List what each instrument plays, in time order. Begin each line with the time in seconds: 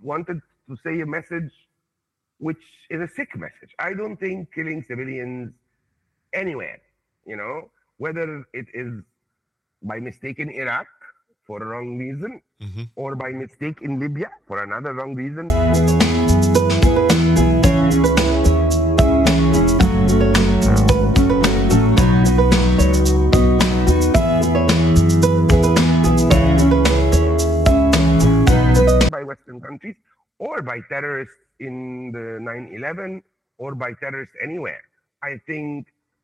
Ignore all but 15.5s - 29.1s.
Already playing: upright bass E2, steel-string acoustic guitar E3 B3 E4 G#4, nylon-string guitar E5
15.72 steel-string acoustic guitar B3 E4 G#4, shaker
15.88 nylon-string guitar C#5, shaker
15.99 steel-string acoustic guitar E3 B3 E4 G#4, snare, shaker
16.28 upright bass F#2, shaker
16.42 shaker
16.55 nylon-string guitar B4, shaker
16.69 snare
16.82 upright bass E2, steel-string acoustic guitar B3 E4 G#4, kick, shaker
16.96 nylon-string guitar B4
17.09 steel-string acoustic guitar E3 B3 E4 G#4, snare, shaker
17.36 upright bass B1, steel-string acoustic guitar B3 E4 G#4, nylon-string guitar G#4, shaker
17.62 upright bass C#2, steel-string acoustic guitar C#3 E3 C#4 E4 G#4, nylon-string guitar C#5, kick, shaker
17.89 steel-string acoustic guitar C#4 E4 G#4, shaker
18.04 nylon-string guitar B4, shaker
18.17 steel-string acoustic guitar C#4 E4 G#4, snare, shaker
18.44 upright bass D#2, nylon-string guitar C#5, shaker
18.71 shaker
18.97 upright bass C#2, steel-string acoustic guitar C#4 E4 G#4, nylon-string guitar E5, kick, shaker
19.24 steel-string acoustic guitar E3 C#4 E4 G#4, snare, shaker
19.52 upright bass E1, steel-string acoustic guitar C#4 E4 G#4, shaker
19.68 shaker
19.79 upright bass F#1, steel-string acoustic guitar F#2 C#3 F#3 A3 C#4 F#4, nylon-string guitar F#5, kick, shaker
20.07 steel-string acoustic guitar F#3 A3 C#4 F#4, shaker
20.21 nylon-string guitar C#5
20.33 steel-string acoustic guitar F#3 A3 C#4 F#4, snare, shaker
20.62 upright bass G#1, shaker
20.77 shaker
20.88 nylon-string guitar B4, kick, shaker
21.14 upright bass F#1, steel-string acoustic guitar F#3 A3 C#4 F#4, kick, shaker
21.29 nylon-string guitar B4
21.41 steel-string acoustic guitar F#3 A3 C#4 F#4, snare, shaker
21.69 upright bass A1, steel-string acoustic guitar F#3 A3 C#4 F#4, nylon-string guitar A4, shaker
21.96 upright bass B1, steel-string acoustic guitar B2 F#3 B3 D#4 F#4, nylon-string guitar C#5, kick, shaker
22.24 steel-string acoustic guitar B3 D#4 F#4, shaker
22.38 nylon-string guitar B4
22.50 steel-string acoustic guitar F#3 B3 D#4 F#4, snare, shaker
22.78 upright bass C#2, nylon-string guitar C#5, shaker
22.94 shaker
23.06 shaker
23.32 upright bass B1, steel-string acoustic guitar B3 D#4 F#4, nylon-string guitar D#5, kick, shaker
23.59 steel-string acoustic guitar F#3 B3 D#4 F#4, snare, shaker
23.87 upright bass D#2, steel-string acoustic guitar B3 D#4 F#4, shaker
24.01 shaker
24.14 upright bass E2, steel-string acoustic guitar E3 B3 E4 G#4, nylon-string guitar E5, kick, shaker
24.41 steel-string acoustic guitar B3 E4 G#4, shaker
24.55 nylon-string guitar C#5
24.67 steel-string acoustic guitar E3 B3 E4 G#4, snare, shaker
24.96 upright bass F#2, shaker
25.10 shaker
25.23 nylon-string guitar B4, shaker
25.49 upright bass E2, steel-string acoustic guitar B3 E4 G#4, kick, shaker
25.63 nylon-string guitar B4, shaker
25.76 steel-string acoustic guitar E3 B3 E4 G#4, snare, shaker
26.04 upright bass B1, steel-string acoustic guitar B3 E4 G#4, nylon-string guitar G#4, shaker
26.18 shaker
26.30 upright bass C#2, steel-string acoustic guitar C#3 E3 C#4 E4 G#4, nylon-string guitar C#5, kick, shaker
26.57 steel-string acoustic guitar C#4 E4 G#4, shaker
26.71 nylon-string guitar B4
26.85 steel-string acoustic guitar C#4 E4 G#4, snare, shaker
27.12 upright bass D#2, nylon-string guitar C#5, shaker
27.39 shaker
27.66 upright bass C#2, steel-string acoustic guitar C#4 E4 G#4, nylon-string guitar E5, kick, shaker
27.93 steel-string acoustic guitar E3 C#4 E4 G#4, snare, shaker
28.20 upright bass A1, steel-string acoustic guitar C#4 E4 G#4, shaker
28.47 upright bass B1, steel-string acoustic guitar B2 F#3 B3 D#4 B4, nylon-string guitar F#5, kick, shaker
28.75 steel-string acoustic guitar B3 D#4 B4, shaker
28.87 nylon-string guitar D#5, shaker
29.01 steel-string acoustic guitar F#3 B3 D#4 B4, snare, shaker